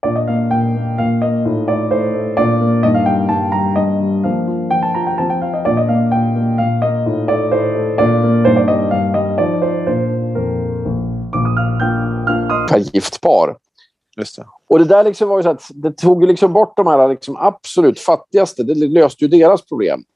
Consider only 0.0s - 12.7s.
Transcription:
<<
  \new Staff \with { instrumentName = "Grand piano" } { \time 3/4 \key bes \major \tempo 4 = 128 << { d''16 ees''16 f''8 g''4 f''8 ees''8~ | ees''8 d''8 c''4 d''4 | ees''16 f''16 g''8 a''8 bes''8 ees''4 | f''4 g''16 a''16 bes''16 g''16 a''16 g''16 f''16 ees''16 |
d''16 ees''16 f''8 g''4 f''8 ees''8~ | ees''8 d''8 c''4 d''4 | c''16 d''16 ees''8 f''8 ees''8 d''8 c''8 | c''4 bes'4 r4 |
d'''16 ees'''16 <f'' f'''>8 <g'' g'''>4 <f'' f'''>8 <ees'' c''' ees'''>8 | } \\ { <d' f'>2. | <ees' f'>2 <d' f'>4 | <bes ees'>2. | <bes d'>2 <c' f'>4 |
<d' f'>2. | <ees' f'>2 <d' f'>4 | <bes ees'>2 <ees' f'>4 | r2. |
r2. | } >> }
  \new Staff \with { instrumentName = "Grand piano" } { \clef bass \time 3/4 \key bes \major bes,8 bes8 bes,8 bes8 bes,8 bes8 | a,8 a8 a,8 a8 bes,8 bes8 | g,8 g8 g,8 g8 g,8 g8 | f8 f'8 f8 f'8 f8 f'8 |
bes,8 bes8 bes,8 bes8 bes,8 bes8 | a,8 a8 a,8 a8 bes,8 bes8 | g,8 g8 g,8 g8 f8 f'8 | <bes, d' f'>4 f,4 bes,,4 |
<bes,, bes,>4 <bes d' f'>4 <bes d' f'>4 | }
>>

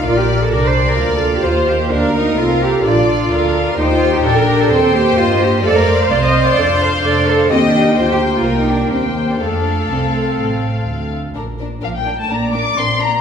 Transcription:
<<
  \new Staff \with { instrumentName = "Violin section" } { \time 4/4 \key bes \major \tempo 4 = 128 d''4 d''4 f''2 | f''4 f''4 d''4 f''4 | g''2 g''4 ees''4 | f''2 f''2 |
g''2 g''4 g''4 | f''2.~ f''8 r8 | r4 f''16 g''8 a''16 bes''8 d'''8 c'''8 bes''8 | }
  \new Staff \with { instrumentName = "Violin section" } { \time 4/4 \key bes \major d''4 d''2 c''4 | bes'2 d''4 bes'4 | c''4 bes'4 c''2 | d''4 c''2. |
ees''4 c''4 bes'4 c''4 | a'2.~ a'8 r8 | <d' bes'>8 <d' bes'>8 <d' bes'>8 <d' bes'>8 <d' bes'>8 <d' bes'>8 <d' bes'>8 <d' bes'>8 | }
  \new Staff \with { instrumentName = "Cello section" } { \time 4/4 \key bes \major f'16 g'8 a'16 bes'16 c''8 bes'8 a'8 g'16 f'8 g'8 | d'8 ees'8 f'8 g'8 f'2 | ees'16 f'8 g'16 a'16 bes'8 a'8. g'8 f'8 g'8 | a'16 bes'8 c''16 d''16 ees''8 d''8. c''8 d''8 a'8 |
c'16 d'8 ees'16 f'16 g'8 f'8 ees'16 d'8 c'16 bes8 d'16 | d'4 c'2~ c'8 r8 | r4 f16 g8 a16 bes8 d'8 c'8 bes8 | }
  \new Staff \with { instrumentName = "Viola section" } { \time 4/4 \key bes \major << { bes'4 g'4 f'4 c''4 | bes'4 a'2. | g'2 c''2 | c''2 a'8 a'8 a'4 |
g'2 g'2 | a'2.~ a'8 r8 | r2 d''2 | } \\ { f'4 d'4 bes4 bes4~ | bes4 c'4 d'2 | ees'4 d'4 c'8 bes4. | a4 c'4 d'4 d'4 |
bes1 | a2.~ a8 r8 | r1 | } >> }
  \new Staff \with { instrumentName = "Double bass section" } { \clef bass \time 4/4 \key bes \major bes,,4 c,4 d,4 ees,4 | d,4 c,4 bes,,4 d,4 | ees,4 bes,,4 ees,4 g,4 | f,4 c,4 f,4 f,,4 |
ees,4 d,4 c,4 ees,4 | f,4 c,4 a,,4 d,4 | bes,,4 bes,,4 bes,,4 bes,,4 | }
>>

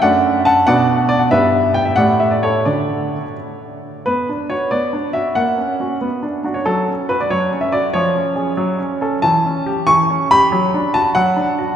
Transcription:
\new Staff \with { instrumentName = "Grand piano" } { \time 6/8 \key d \major \tempo 4. = 93 << { <d'' fis''>4 <fis'' a''>8 <d'' fis''>4 d''16 fis''16 | <b' e''>4 g''16 e''16 <d'' fis''>8 e''16 d''16 <a' cis''>8 | <a' d''>4. r4. | \key b \minor b'4 cis''8 d''4 e''8 |
fis''2~ fis''8. cis''16 | a'4 b'16 d''16 cis''8. e''16 d''8 | cis''2. | \key d \major a''4. cis'''4 b''8~ |
b''4 a''8 fis''4. | } \\ { <fis, a d' fis'>4. <b, b d' fis'>4. | <g, b e' g'>4. <a, a e' g'>4. | <d d' fis'>4. r4. | b8 d'8 fis'8 b8 d'8 fis'8 |
ais8 cis'8 <cis' fis'>8 b8 d'8 <d' fis'>8 | fis8 cis'8 fis'8 fis8 cis'8 fis'8 | eis8 cis'8 <cis' gis'>8 fis8 cis'8 <cis' a'>8 | e8 cis'8 g'8 e8 cis'8 g'8 |
fis8 d'8 fis'8 fis8 d'8 fis'8 | } >> }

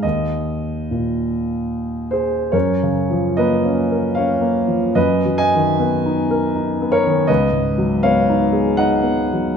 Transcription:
<<
  \new Staff \with { instrumentName = "Grand piano" } { \time 3/4 \key c \minor \tempo 4 = 75 ees''2~ ees''8 <aes' c''>8 | \key fis \major <ais' cis''>4 <b' dis''>4 <cis'' eis''>4 | <b' dis''>8 <dis'' gis''>4. r8 <ais' cis''>8 | <b' dis''>4 <cis'' eis''>4 <dis'' fis''>4 | }
  \new Staff \with { instrumentName = "Grand piano" } { \time 3/4 \key c \minor ees,4 bes,2 | \key fis \major \tuplet 3/2 { fis,8 cis8 eis8 ais8 cis'8 ais'8 cis'8 ais8 eis8 } | \tuplet 3/2 { fis,8 fis8 dis8 b8 dis'8 ais'8 dis'8 b8 dis8 } | \tuplet 3/2 { cis,8 gis,8 fis8 b8 dis'8 gis'8 dis'8 b8 fis8 } | }
>>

